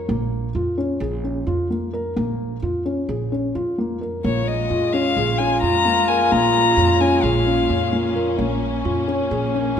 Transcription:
0.08 upright bass A#1, felt piano A#3
0.55 upright bass F2, felt piano F4
0.78 felt piano C#4
1.00 upright bass A#1, felt piano G#4
1.24 felt piano C#4
1.47 upright bass F2, felt piano F4
1.70 felt piano A#3
1.93 felt piano A#4
2.16 upright bass A#1, felt piano A#3
2.62 upright bass F2, felt piano F4
2.86 felt piano C#4
3.09 upright bass A#1, felt piano G#4
3.32 felt piano C#4
3.55 upright bass F2, felt piano F4
3.78 felt piano A#3
4.01 felt piano A#4
4.24 upright bass A#1, string section A#2 G#3 C#4, felt piano A#3, french horn F4, violin C#5
4.47 violin D#5
4.70 upright bass F2, felt piano F4
4.93 felt piano C#4, violin F5
5.17 upright bass A#1, felt piano G#4
5.38 felt piano C#4, violin G#5
5.61 upright bass F2, felt piano F4, violin A#5
5.86 felt piano A#3
6.08 felt piano A#4, violin G#5
6.31 upright bass A#1, felt piano A#3, violin A#5
6.77 upright bass F2, felt piano F4
7.01 felt piano C#4, violin G#5
7.23 upright bass A#1, felt piano G#4, violin F5
7.47 felt piano C#4
7.70 upright bass F2, felt piano F4
7.93 felt piano A#3
8.16 felt piano A#4
8.39 upright bass A#1, felt piano A#3, string section A#3, french horn C#4
8.85 upright bass F2, felt piano F4
9.08 felt piano C#4
9.31 upright bass A#1, felt piano G#4
9.54 felt piano C#4

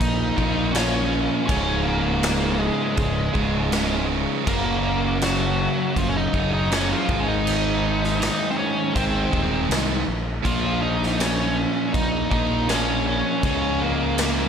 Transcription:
Already playing: distorted electric guitar A#2 F3 A#3, string section C#3 F3 A#3 F4
0.00 fingered electric bass A#1, lead electric guitar D#4 D#5, kick, crash
0.37 fingered electric bass A#1, distorted electric guitar A#2 F3 A#3, kick
0.73 distorted electric guitar A#2 F3, lead electric guitar C#4 C#5, snare, crash
0.77 distorted electric guitar A#3
1.47 fingered electric bass C#1, distorted electric guitar C#2 G#2, string section F3 G#3, lead electric guitar C#4 C#5, kick, crash
1.52 distorted electric guitar C#3
1.83 lead electric guitar A#3 A#4
2.23 snare, crash
2.58 lead electric guitar G#3 G#4
2.96 fingered electric bass C#1, lead electric guitar G#3 G#4, kick, crash
3.34 fingered electric bass C#1, distorted electric guitar C#2 G#2 C#3, kick
3.71 distorted electric guitar C#2 G#2 C#3, snare, crash
4.47 fingered electric bass F#1, distorted electric guitar F#2 C#3 F#3, string section F#3 A#3 F#4, lead electric guitar A#3 A#4, kick, crash
5.21 lead electric guitar F#3 F#4, snare, crash
5.96 fingered electric bass F#1, lead electric guitar F3 F4, kick, crash
6.09 lead electric guitar C#4
6.17 lead electric guitar D#4 D#5
6.33 fingered electric bass F#1, distorted electric guitar F#2 C#3 F#3, kick
6.53 lead electric guitar D#4 D#5
6.71 distorted electric guitar F#2 C#3 F#3, lead electric guitar C#4 C#5, snare, crash
6.92 lead electric guitar F3 F4
7.09 fingered electric bass G#1, distorted electric guitar G#2 D#3 G#3, string section D#3 G#3 D#4, kick
7.20 lead electric guitar C#4
7.28 lead electric guitar D#4 D#5
7.47 crash
8.04 snare
8.21 lead electric guitar D#4 D#5, snare, crash
8.51 lead electric guitar C4
8.58 lead electric guitar C#4 C#5
8.95 fingered electric bass G#1, distorted electric guitar G#2 D#3 G#3, lead electric guitar C4 C5, kick, crash
9.32 fingered electric bass D#1, distorted electric guitar G#2 D#3 G#3, kick
9.69 fingered electric bass C2, snare, crash
10.08 fingered electric bass A#1
10.44 fingered electric bass A#1, distorted electric guitar A#2 F3 A#3, string section C#3 F3 A#3 F4, lead electric guitar F3 F4, kick, crash
10.82 lead electric guitar D#4 D#5
11.03 snare
11.20 lead electric guitar C#4 C#5, snare, crash
11.94 fingered electric bass A#1, lead electric guitar D#4 D#5, kick, crash
12.31 fingered electric bass A#1, distorted electric guitar A#2 F3 A#3, lead electric guitar D#4 D#5, kick
12.69 distorted electric guitar A#2 F3 A#3, lead electric guitar C#4 C#5, snare, crash
13.07 lead electric guitar C#4 C#5
13.42 fingered electric bass C#2, distorted electric guitar C#2 G#2, string section G#3, lead electric guitar C#4 C#5, kick, crash
13.46 distorted electric guitar C#3
13.82 lead electric guitar A#3 A#4
14.18 snare, crash

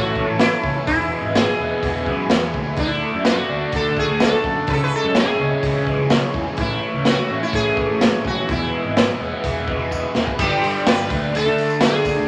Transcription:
Already playing: picked electric bass A1, distorted electric guitar A2 E3 A3 C#4 E4, sitar F#4, string machine A4 C#5 E5 A5
0.16 distorted electric guitar A3, kick
0.26 picked electric bass A1
0.39 distorted electric guitar C#4, sitar E4, snare, open hi-hat, tambourine
0.63 picked electric bass C#2, distorted electric guitar E3, kick
0.86 picked electric bass E1, distorted electric guitar E2, sitar E4, string machine G#4 B4 G#5, kick, open hi-hat
1.11 distorted electric guitar G#3
1.21 picked electric bass G#1
1.35 distorted electric guitar E4, sitar G#4, snare, open hi-hat, tambourine
1.58 picked electric bass E1, distorted electric guitar B3
1.83 picked electric bass E1, distorted electric guitar E3, kick, open hi-hat
2.06 picked electric bass F#2, distorted electric guitar G#3, kick
2.30 picked electric bass E2, distorted electric guitar B3, snare, open hi-hat, tambourine
2.54 picked electric bass D2, distorted electric guitar E3, kick
2.76 picked electric bass D2, distorted electric guitar D3, sitar E4, string machine A4 D5 F#5 A5, kick, open hi-hat
3.02 distorted electric guitar A3
3.14 picked electric bass F#2
3.25 distorted electric guitar F#4, sitar F#4, snare, open hi-hat, tambourine
3.49 picked electric bass D2, distorted electric guitar D4
3.72 picked electric bass D2, distorted electric guitar D3, sitar A4, kick, open hi-hat
3.97 distorted electric guitar A3, sitar G#4, kick
4.09 picked electric bass D2
4.20 distorted electric guitar D4, sitar A4, snare, open hi-hat, tambourine
4.44 picked electric bass F#2, distorted electric guitar D3, kick
4.67 picked electric bass C#2, distorted electric guitar C#3, string machine G#4 C#5 E5 G#5, sitar B4, kick, open hi-hat
4.73 sitar A4
4.84 sitar B4
4.93 distorted electric guitar G#3, sitar A4
5.04 picked electric bass F#2
5.15 distorted electric guitar E4, sitar G#4, snare, open hi-hat, tambourine
5.39 picked electric bass C#2, distorted electric guitar C#4
5.63 picked electric bass C#2, distorted electric guitar E3, kick, open hi-hat
5.87 distorted electric guitar G#3, kick
5.98 picked electric bass C#2
6.10 distorted electric guitar C#4, snare, open hi-hat, tambourine
6.34 picked electric bass E2, distorted electric guitar E3, kick
6.57 picked electric bass A1, distorted electric guitar A2, string machine A3 C#5, sitar E4, kick, open hi-hat
6.83 distorted electric guitar A3
6.94 picked electric bass C#2
7.05 distorted electric guitar E4, sitar F#4, snare, open hi-hat, tambourine
7.28 picked electric bass A1, distorted electric guitar C#4
7.43 sitar E4
7.52 picked electric bass A1, distorted electric guitar E3, sitar G#4, kick, open hi-hat
7.75 distorted electric guitar A3, kick
7.89 picked electric bass A1
7.99 distorted electric guitar C#4, snare, open hi-hat, tambourine
8.24 picked electric bass B1, distorted electric guitar E3, sitar F#4, kick
8.47 picked electric bass E1, distorted electric guitar E2, kick, open hi-hat
8.51 sitar E4, string machine G#4 B4 G#5
8.73 distorted electric guitar G#3
8.84 picked electric bass G#1
8.97 distorted electric guitar E4, snare, open hi-hat, tambourine
9.20 picked electric bass E1, distorted electric guitar B3
9.44 picked electric bass E1, distorted electric guitar E3, kick, open hi-hat
9.68 distorted electric guitar G#3, kick
9.79 picked electric bass E1
9.91 distorted electric guitar B3, kick, tambourine
10.14 picked electric bass E1, distorted electric guitar E3, snare
10.27 kick
10.39 picked electric bass G1, distorted electric guitar G2 D3, sitar G4, string machine B4 D5 G5 B5, kick, crash
10.43 distorted electric guitar G3
10.62 picked electric bass G2, distorted electric guitar D3 G3, open hi-hat
10.77 tambourine
10.86 picked electric bass G2, distorted electric guitar G2 D3 G3, sitar B4, snare, open hi-hat, tambourine
10.97 picked electric bass G1
11.09 picked electric bass D2, distorted electric guitar D3 A3 D4, string machine D5 E5 D6, kick, open hi-hat
11.34 distorted electric guitar D3 A3 D4, sitar A4, open hi-hat
11.46 picked electric bass D3, tambourine
11.58 open hi-hat, tambourine
11.70 tambourine
11.81 distorted electric guitar D3 A3 D4, snare, open hi-hat, tambourine
11.85 sitar G#4
12.05 distorted electric guitar A3 D4, kick, open hi-hat, tambourine
12.17 picked electric bass D2

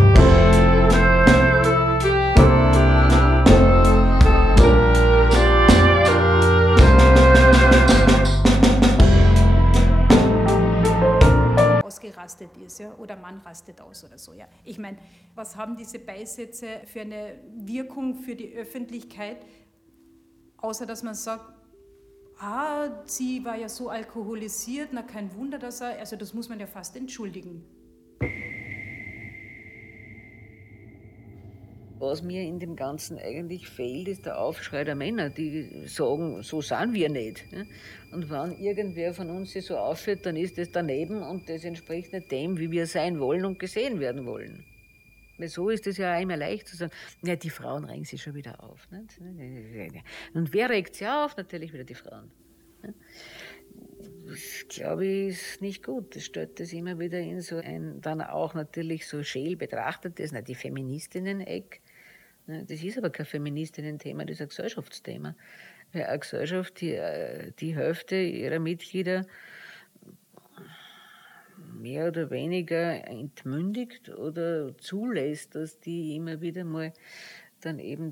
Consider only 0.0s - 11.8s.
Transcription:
Already playing: upright bass D2, upright piano A#3 C4 E4 G4 C5, saxophone section G4
0.14 upright bass F1, upright piano F3 A3 C4 E4, saxophone section C4 E4 A4, kick, crash
0.18 upright piano C5
0.53 closed hi-hat
0.90 saxophone section E4 A4 C5, snare, closed hi-hat
1.26 upright bass C2, snare, closed hi-hat
1.64 saxophone section A4, closed hi-hat
2.00 saxophone section G4, closed hi-hat
2.35 upright bass C2, upright piano C3 A#3 D4 E4 A4 C5, saxophone section D4 E4 A4, kick, closed hi-hat
2.73 saxophone section G4, closed hi-hat
3.10 saxophone section G4, snare, closed hi-hat
3.46 upright bass F1, upright piano A3 C4 D#4 F4 C5, snare, closed hi-hat
3.50 saxophone section C4 D#4 A4
3.85 closed hi-hat
4.21 kick, closed hi-hat
4.25 saxophone section A4
4.56 upright bass A#1, upright piano A#2 G3 A#3 C#4 F4, kick, closed hi-hat, tambourine
4.60 saxophone section D4 G4 A#4, upright piano D4 A#4
4.95 closed hi-hat
5.31 saxophone section F4 G4 D5, snare, closed hi-hat, tambourine
5.68 upright bass F2, snare, closed hi-hat, tambourine
6.05 saxophone section D4 G4 A#4, closed hi-hat, tambourine
6.42 closed hi-hat
6.77 upright bass C2, upright piano C3 G3 C4 D4 F4, saxophone section G4, kick, snare, tambourine
6.81 saxophone section F4 C5, upright piano A#4
6.98 snare
7.15 snare
7.34 snare
7.53 snare, tambourine
7.71 snare
7.88 upright bass G1, snare, tambourine
8.07 snare
8.25 tambourine
8.45 snare
8.63 snare
8.82 snare
8.98 upright bass F1, string section E3 F3 C4 E4, upright piano G3 A3 E4, kick, crash
9.36 closed hi-hat
9.74 snare, closed hi-hat
10.09 upright bass A1, upright piano G3 A3 D#4 A4, snare, closed hi-hat
10.14 string section D#4
10.46 upright piano G4, closed hi-hat
10.83 upright piano A4, closed hi-hat
11.02 upright piano C5
11.21 upright bass A#1, string section A#3 D4, upright piano C4 D4 A4 A#4, kick, closed hi-hat
11.57 upright piano D5, closed hi-hat

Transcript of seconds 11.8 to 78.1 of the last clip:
ausgerastet ist. Ja. Oder Mann rastet aus oder so. Ja. Ich meine, was haben diese Beisätze für eine Wirkung für die Öffentlichkeit, außer dass man sagt, ah, sie war ja so alkoholisiert, na kein Wunder, dass er, also das muss man ja fast entschuldigen. Was mir in dem Ganzen eigentlich fehlt, ist der Aufschrei der Männer, die sagen, so sind wir nicht. Und wenn irgendwer von uns sich so aufführt, dann ist das daneben und das entspricht nicht dem, wie wir sein wollen und gesehen werden wollen. Weil so ist es ja immer leicht zu sagen, ja, die Frauen regen sich schon wieder auf. Und wer regt sich auf? Natürlich wieder die Frauen. Das glaube ich ist nicht gut. Das stellt das immer wieder in so ein, dann auch natürlich so scheel betrachtetes, na, die Feministinnen-Eck. Das ist aber kein Feministinnen-Thema, das ist ein Gesellschaftsthema. Weil eine Gesellschaft, die äh, die Hälfte ihrer Mitglieder mehr oder weniger entmündigt oder zulässt, dass die immer wieder mal dann eben